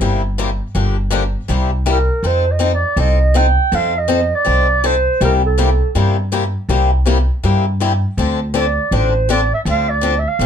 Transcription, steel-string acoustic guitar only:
0.01 C3 G3 A#3 E4 G4
0.38 C3 G3 A#3 E4 G4
0.75 D3 F3 A#3 D4 G4
1.10 D3 F3 A#3 D4 G4
1.48 C3 G3 A#3 E4 G4
1.86 C3 G3 A#3 E4 G4
2.24 F3 C4 D#4 A4
2.59 F3 C4 D#4 A4
2.97 F3 C4 D#4 A4
3.34 F3 C4 D#4 A4
3.72 F3 C4 D#4 A4
4.08 F3 C4 D#4 A4
4.45 F3 C4 D#4 A4
4.84 F3 C4 D#4 A4
5.21 C3 G3 A#3 E4 G4
5.58 C3 G3 A#3 E4 G4
5.95 C3 G3 A#3 E4 G4
6.32 C3 G3 A#3 E4 G4
6.69 C3 G3 A#3 E4 G4
7.05 C3 G3 A#3 E4 G4
7.43 C3 G3 A#3 E4 G4
7.80 C3 G3 A#3 E4 G4
8.18 D3 F3 C4 D4 A4
8.54 D3 F3 C4 D4 A4
8.92 D3 F3 C4 D4 A4
9.29 D3 F3 C4 D4 A4
9.66 D3 F3 C4 D4 A4
10.01 D3 F3 C4 D4 A4
10.39 D3 F3 C4 D4 A4

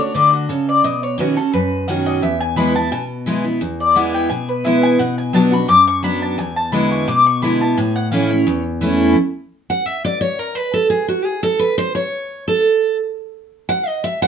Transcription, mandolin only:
0.00 C#5
0.14 D5
0.33 F#4
0.49 A4
0.69 D5
0.84 D#5
1.03 C#5
1.19 B4
1.37 A4
1.53 B4
1.88 F#5
2.06 D#5
2.23 E5
2.41 G#5
2.57 B5
2.76 A5
2.92 G#5
3.80 D5
3.96 F#5
4.14 G5
4.30 G#5
4.49 B4
4.65 E5
4.83 G#5
4.99 F#5
5.18 G#5
5.35 A5
5.53 B5
5.69 D6
5.87 C#6
6.04 B5
6.22 A5
6.39 G#5
6.56 A5
6.72 B5
6.92 C#6
7.08 D6
7.26 C#6
7.43 B5
7.61 A5
7.78 G#5
7.96 F#5
8.12 F5
8.30 C#5

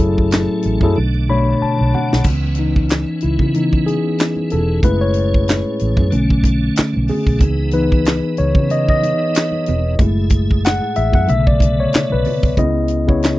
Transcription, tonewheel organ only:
Already playing: A2 A3 C#4
0.96 D3 A3 D4
2.24 E3 B3 C#4
4.84 A2 G#4
6.11 D3 A3 C#4
7.39 E3 B3 D#4
9.99 A2 E4 G#4
11.27 B2 A3 B3

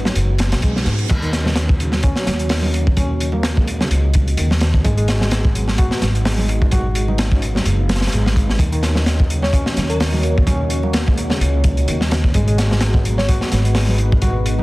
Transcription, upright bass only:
Already playing: G#1
0.16 F#1
0.52 B1
0.86 G#2
1.10 D#2
2.26 D#2
3.90 C#2
4.37 D#2
4.85 G#1
6.02 G#1
7.66 F#1
8.12 G#1
8.59 D#2
9.76 D#2
11.40 C#2
11.88 D#2
12.34 G#1
13.52 G#1

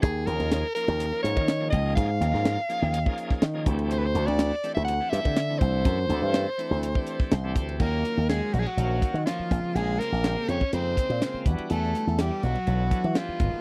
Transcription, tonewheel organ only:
0.27 F3 A#3 C#4 D#4 G#4
0.76 F3 A#3 C#4 D#4 A#4
1.12 F3 A#3 C#4 D#4 A#4
1.60 F3 A#3 C#4 D#4 G#4
2.21 F3 A#3 C#4 D#4 A#4
2.69 F3 A#3 C#4 D#4 G#4
3.06 F3 A#3 C#4 D#4 G#4
3.54 F3 A#3 C#4 D#4 G#4
3.67 E3 A3 C4 D4 G4
4.15 E3 A3 C4 D4 F#4
4.64 E3 A3 C4 D4 G4
5.00 E3 A3 C4 D4 G4
5.49 E3 A3 C4 D4 E4
6.09 E3 A3 C4 D4 A4
6.58 E3 A3 C4 D4 E4
6.95 E3 A3 C4 D4 G4
7.31 C5
7.44 E3 A3 C4 D4 G4
7.80 D#3 F#3 A#3 C#4 F4
8.29 D#3 F#3 A#3 C#4 F4
8.77 D#3 F#3 A#3 C#4 F5
9.26 D#3 F#3 A#3 C#4 F4
9.51 C#3 G#3 A#3 C4 F4
10.24 C#3 G#3 A#3 C4 G4
10.73 C#3 G#3 A#3 C4 D#4
11.21 C#3 G#3 A#3 C4 F4
11.46 E3 G3 B3 D4 F#4
12.18 E3 G3 B3 D4 A4
12.66 E3 F#3 B3 D4 A4
13.15 E3 G3 B3 D4 G4
13.39 D#3 G#3 A#3 B3 F#4

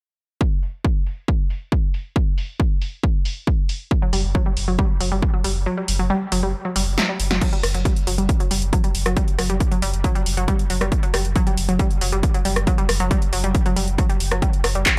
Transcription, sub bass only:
4.13 F#1
4.24 F#1
4.57 F#1
4.68 F#1
5.01 F#1
5.12 F#1
5.45 F#1
5.56 F#1
5.88 F#1
5.99 F#1
6.32 F#1
6.43 F#1
6.76 F#1
6.87 F#1
7.19 F#1
7.31 F#1
7.63 F#1
7.74 F#1
8.07 F#1
8.18 F#1
8.51 F#1
8.62 F#1
8.95 F#1
9.06 F#1
9.39 F#1
9.50 F#1
9.82 F#1
9.94 F#1
10.26 F#1
10.37 F#1
10.70 F#1
10.81 F#1
11.14 F#1
11.25 F#1
11.57 F#1
11.69 F#1
12.01 F#1
12.13 F#1
12.45 F#1
12.56 F#1
12.89 F#1
13.00 F#1
13.33 F#1
13.44 F#1
13.77 F#1
13.88 F#1
14.20 F#1
14.31 F#1
14.64 F#1
14.75 F#1

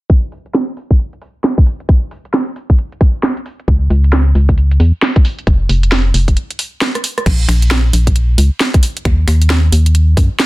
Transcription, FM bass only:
3.68 C#2
3.90 C#2
4.35 C#2
4.80 E2
5.47 F1
5.69 F1
6.14 F1
7.26 A#1
7.48 A#1
7.93 A#1
8.38 C#2
9.05 D#2
9.28 D#2
9.72 D#2
10.17 F#2

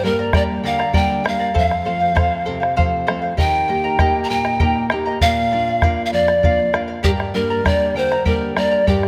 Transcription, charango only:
0.03 A#4 D5 G5 A#5
0.19 A#4 D5 A#5
0.34 G4 A#4 D5 G5 A#5
0.64 A#4 D5 G5 A#5
0.78 A#4 D5 A#5
0.93 G4 A#4 D5 G5 A#5
1.24 A#4 D5 G5 A#5
1.39 A#4 D5 A#5
1.54 A4 C5 F5
1.85 A4 C5 F5
2.00 C5 F5
2.15 A4 C5 F5
2.45 A4 C5 F5
2.60 C5 F5
2.76 A4 C5 F5
3.07 A4 C5 F5
3.22 C5 F5
3.37 G4 A#4 D#5 G5 A#5
3.68 A#4 D#5 G5 A#5
3.84 A#4 D#5 A#5
3.99 G4 A#4 D#5 G5 A#5
4.29 A#4 D#5 G5 A#5
4.45 A#4 D#5 A#5
4.60 G4 A#4 D#5 G5 A#5
4.91 A#4 D#5 G5 A#5
5.06 A#4 D#5 A#5
5.21 A#4 D5 F5
5.52 A#4 D5 F5
5.67 D5 F5
5.83 A#4 D5 F5
6.13 A#4 D5 F5
6.28 D5 F5
6.43 A#4 D5 F5
6.73 A#4 D5 F5
6.88 D5 F5
7.03 G4 A#4 D5 G5 A#5
7.35 A#4 D5 G5 A#5
7.50 A#4 D5 A#5
7.65 G4 A#4 D5 G5 A#5
7.96 A#4 D5 G5 A#5
8.11 A#4 D5 A#5
8.25 G4 A#4 D5 G5 A#5
8.56 A#4 D5 G5 A#5
8.71 A#4 D5 A#5
8.87 G4 A#4 D5 G5 A#5

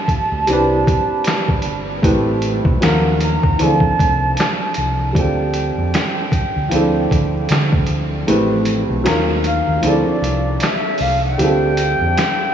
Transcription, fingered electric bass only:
0.32 D2
0.48 C2
1.65 G1
2.04 A1
2.66 B1
2.83 D#2
3.44 D#2
3.61 D2
3.81 muted fingered electric bass stroke
4.00 C2
4.78 C2
5.16 D2
5.78 F2
6.56 D2
6.72 D2
7.12 D2
7.50 D3
7.89 D2
8.28 A1
8.90 B1
9.06 D#2
9.67 D#2
9.83 D2
10.22 C2
11.00 C2
11.39 D2
12.01 F2

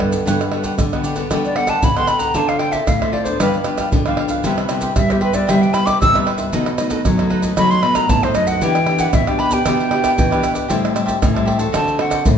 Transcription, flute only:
1.45 D5
1.56 F#5
1.69 A5
1.84 B5
1.97 C6
2.08 B5
2.19 A#5
2.35 A5
2.48 F5
2.59 G5
2.72 E5
2.87 F5
3.01 E5
3.13 D5
3.25 C5
3.41 B4
4.97 E5
5.12 G4
5.22 B4
5.35 D5
5.49 E5
5.62 G5
5.74 B5
5.86 D6
6.01 E6
7.57 B5
7.71 C6
7.82 B5
7.95 A#5
8.10 A5
8.24 C5
8.35 D#5
8.47 F#5
8.63 G5
9.00 F#5
9.14 E5
9.28 G5
9.39 B5
9.53 G5
11.75 A5
12.00 F#5

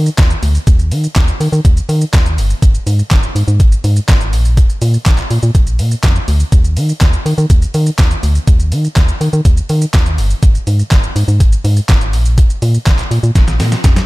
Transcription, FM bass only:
0.18 D#2
0.43 D2
0.67 D#2
0.92 D#3
1.16 D#2
1.40 D#3
1.52 D#3
1.65 D#2
1.89 D#3
2.14 D#2
2.38 G1
2.62 G#1
2.87 G#2
3.11 G#1
3.35 G#2
3.48 G#2
3.60 G#1
3.84 G#2
4.09 G#1
4.33 A#1
4.82 A#2
5.06 A#1
5.31 A#2
5.43 A#2
5.55 A#1
5.79 A#2
6.04 F2
6.28 D2
6.52 D#2
6.77 D#3
7.01 D#2
7.26 D#3
7.38 D#3
7.50 D#2
7.75 D#3
7.99 D#2
8.23 D2
8.48 D#2
8.72 D#3
8.97 D#2
9.21 D#3
9.33 D#3
9.45 D#2
9.70 D#3
9.94 D#2
10.18 G1
10.43 G#1
10.67 G#2
10.92 G#1
11.16 G#2
11.28 G#2
11.40 G#1
11.64 G#2
11.89 G#1
12.13 A#1
12.62 A#2
12.87 A#1
13.11 A#2
13.23 A#2
13.36 A#1
13.60 A#2
13.84 F2

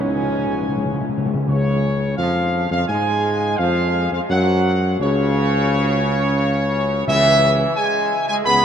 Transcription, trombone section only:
0.00 F3 G#3
1.47 C#3
2.19 F3
2.70 F3
2.88 G#3
3.59 F3
4.13 F3
4.30 F#3
5.00 C#3
7.07 E3
7.76 G#3
8.28 G#3
8.45 B3

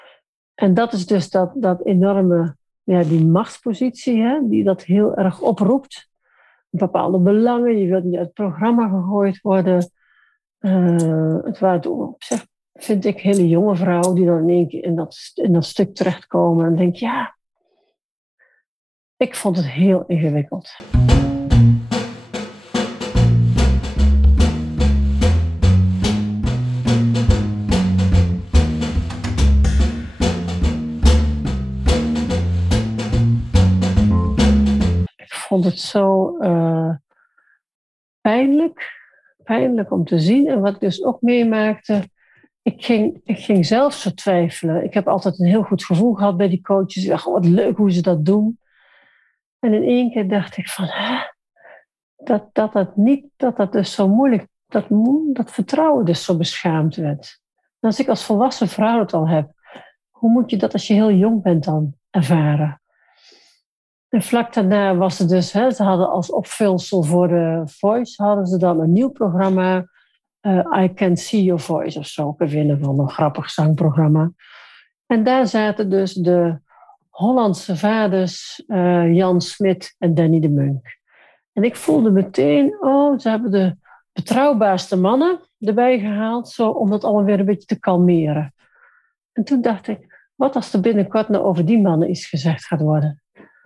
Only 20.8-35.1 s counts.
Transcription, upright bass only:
20.94 B2
21.11 C#3
21.51 A#2
23.15 A#1
23.56 C2
23.83 muted upright bass stroke
23.96 C#2
24.38 D#2
24.78 C#2
25.21 E2
25.62 F#2
26.02 G#2
26.43 B2
26.85 A#2
27.28 G#2
27.69 F#2
28.12 F2
28.38 muted upright bass stroke
28.53 D#2
28.95 E2
29.38 C#2
29.79 D#2
30.06 muted upright bass stroke
30.20 F2
30.61 D#2
31.03 D2
31.45 C2
31.86 D#2
32.28 F2
32.72 A2
33.13 A#2
33.39 muted upright bass stroke
33.54 F#2
33.96 G#2
34.10 F2
34.24 C#2
34.38 C#2
34.80 F2

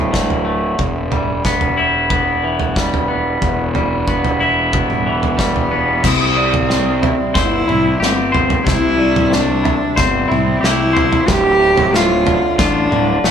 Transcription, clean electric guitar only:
Already playing: A2 D3 A3 E4
0.12 D3
0.45 A3
0.79 E2
1.12 G3
1.45 B3
1.77 E4
2.10 B3
2.44 E3
2.76 G3
3.08 B3
3.42 E2
3.75 G3
4.08 B3
4.40 E4
4.73 B3
5.06 E3
5.37 G3
5.71 B3
6.03 C3
6.37 G3
6.69 C4
7.02 E4
7.34 C5
7.68 E4
8.00 G4
8.32 C5
8.64 C3
8.98 G3
9.30 C4
9.63 E4
9.96 C5
10.28 E4
10.61 G4
10.93 C5
11.27 D2
11.59 A2
11.93 A2
12.26 D3
12.58 F4
12.91 D3
13.25 A3

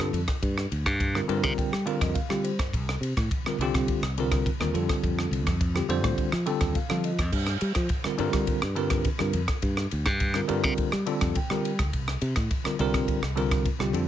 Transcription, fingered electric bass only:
0.00 G2
0.13 F2
0.42 G2
0.72 D2
0.86 G2
1.29 G2
1.43 C3
1.72 G3
2.01 F2
2.30 G3
2.59 G2
2.74 C2
3.01 C3
3.17 A2
3.44 muted fingered electric bass stroke
3.58 C2
3.74 C3
4.02 C2
4.60 D#2
4.74 F2
5.03 F2
5.31 C2
5.46 F2
5.88 F2
6.04 A2
6.33 F3
6.61 D#2
6.91 F3
7.18 F2
7.32 G2
7.62 G3
7.76 F3
8.05 muted fingered electric bass stroke
8.19 G2
8.33 G3
8.63 G2
9.20 G2
9.34 F2
9.63 G2
9.92 D2
10.06 G2
10.49 G2
10.64 C3
10.93 G3
11.21 F2
11.50 G3
11.79 D2
11.93 C2
12.22 C3
12.37 A2
12.66 muted fingered electric bass stroke
12.79 C2
12.94 C3
13.22 C2
13.80 C2
13.93 F2

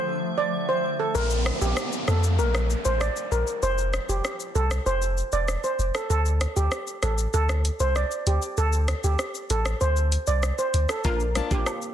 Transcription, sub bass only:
1.15 A#1
1.62 A#1
2.08 F2
2.39 A#1
2.86 A1
3.32 A#1
3.63 F1
4.09 F1
4.55 C2
4.86 F1
5.33 E1
5.79 F1
6.10 D2
6.57 D2
7.03 A1
7.34 D2
7.80 C2
8.27 D2
8.58 D2
9.04 D2
9.50 A1
9.81 D2
10.28 C2
10.74 D2
11.05 A#1
11.51 A#1

